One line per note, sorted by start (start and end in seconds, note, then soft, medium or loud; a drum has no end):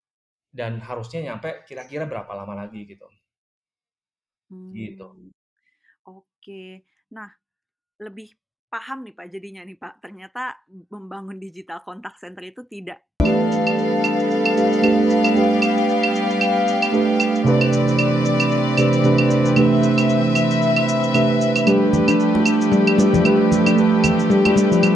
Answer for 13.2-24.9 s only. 13.23 17.42 G3 medium
13.23 14.53 A3 medium
13.23 17.42 B3 medium
13.23 14.54 D4 medium
13.23 14.54 G4 medium
13.23 15.34 A4 medium
13.23 17.42 F5 medium
13.23 claves medium
13.23 shaker soft
13.28 14.55 B4 medium
13.52 shaker medium
13.67 claves medium
13.67 shaker soft
13.78 shaker soft
14.04 claves medium
14.04 shaker medium
14.20 shaker soft
14.31 shaker soft
14.45 claves medium
14.56 14.80 A3 medium
14.56 14.80 D4 medium
14.56 14.81 G4 medium
14.56 14.81 B4 medium
14.56 shaker medium
14.73 shaker soft
14.82 15.32 A3 medium
14.82 15.33 D4 medium
14.82 15.33 G4 medium
14.82 15.33 B4 medium
14.82 claves medium
14.82 shaker soft
15.10 shaker medium
15.24 claves medium
15.24 shaker soft
15.34 16.90 A3 medium
15.34 16.91 D4 medium
15.34 17.44 G4 medium
15.34 16.91 G4 medium
15.34 shaker soft
15.38 16.92 B4 medium
15.62 claves medium
15.62 shaker medium
15.78 shaker soft
15.89 shaker soft
16.03 claves medium
16.15 shaker medium
16.30 shaker soft
16.41 claves medium
16.41 shaker soft
16.68 shaker medium
16.82 claves medium
16.82 shaker soft
16.92 17.43 A3 medium
16.92 17.43 D4 medium
16.92 17.43 G4 medium
16.92 17.44 B4 medium
16.92 shaker soft
17.20 claves medium
17.20 shaker medium
17.35 shaker soft
17.44 18.74 C3 medium
17.44 21.63 E3 medium
17.44 18.75 A3 medium
17.44 21.63 C4 medium
17.44 18.75 D4 medium
17.44 18.76 G4 medium
17.44 24.95 B4 medium
17.44 18.76 B4 medium
17.44 19.55 D5 medium
17.44 shaker soft
17.61 claves medium
17.73 shaker medium
17.88 shaker soft
17.99 claves medium
17.99 shaker soft
18.25 shaker medium
18.40 claves medium
18.40 shaker soft
18.52 shaker soft
18.77 19.01 C3 medium
18.77 19.01 A3 medium
18.77 19.02 D4 medium
18.77 19.02 G4 medium
18.77 19.02 B4 medium
18.77 claves medium
18.77 shaker medium
18.93 shaker soft
19.03 19.54 C3 medium
19.03 19.54 A3 medium
19.03 19.54 D4 medium
19.03 19.54 G4 medium
19.03 19.55 B4 loud
19.03 shaker soft
19.18 claves medium
19.30 shaker medium
19.45 shaker soft
19.55 21.11 C3 medium
19.55 21.12 A3 medium
19.55 21.12 D4 medium
19.55 21.13 G4 medium
19.55 21.13 B4 medium
19.55 21.65 E5 medium
19.55 claves medium
19.55 shaker soft
19.83 shaker medium
19.98 claves medium
19.98 shaker soft
20.09 shaker soft
20.35 claves medium
20.35 shaker medium
20.51 shaker soft
20.62 shaker soft
20.76 claves medium
20.88 shaker medium
21.04 shaker soft
21.14 21.64 C3 medium
21.14 21.64 A3 medium
21.14 21.64 D4 medium
21.14 21.65 G4 medium
21.14 21.65 B4 medium
21.14 claves medium
21.14 shaker soft
21.41 shaker medium
21.56 claves medium
21.56 shaker soft
21.65 24.95 F3 medium
21.65 22.07 G3 medium
21.65 22.95 A3 medium
21.65 24.95 A3 medium
21.65 22.96 D4 medium
21.65 24.95 G4 medium
21.65 22.96 G4 medium
21.65 claves medium
21.65 shaker soft
21.69 22.97 B4 medium
21.93 low conga medium
21.93 shaker medium
22.08 22.15 D4 medium
22.08 claves medium
22.08 shaker soft
22.20 shaker soft
22.35 high bongo medium
22.35 high conga medium
22.46 claves medium
22.46 shaker medium
22.61 shaker soft
22.72 22.97 G3 medium
22.72 shaker soft
22.87 claves medium
22.98 23.13 G3 medium
22.98 23.22 A3 medium
22.98 23.22 D4 medium
22.98 23.22 G4 medium
22.98 23.23 B4 medium
22.98 high bongo medium
22.98 shaker medium
23.13 23.24 F3 medium
23.13 high conga medium
23.13 low conga medium
23.13 shaker soft
23.24 23.65 G3 medium
23.24 23.74 A3 medium
23.24 23.75 D4 medium
23.24 23.75 G4 medium
23.24 23.76 B4 medium
23.24 claves medium
23.24 shaker soft
23.52 low conga medium
23.52 shaker medium
23.66 23.73 D4 medium
23.66 claves medium
23.66 shaker soft
23.76 24.95 A3 medium
23.76 24.95 D4 medium
23.76 24.95 G4 medium
23.76 24.95 B4 medium
23.76 shaker soft
24.04 low conga medium
24.04 claves medium
24.04 shaker medium
24.19 shaker soft
24.30 24.55 G3 medium
24.30 shaker soft
24.45 high bongo medium
24.45 high conga medium
24.45 claves medium
24.56 24.71 G3 loud
24.56 shaker medium
24.72 24.82 F3 medium
24.72 shaker soft
24.83 24.95 G3 medium
24.83 claves medium
24.83 shaker soft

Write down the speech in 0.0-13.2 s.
dan harusnya nyampe kira-kira berapa lama lagi gitu. Gitu. Hmm, oke. Nah, lebih paham nih Pak jadinya nih Pak. Ternyata membangun digital contact center itu tidak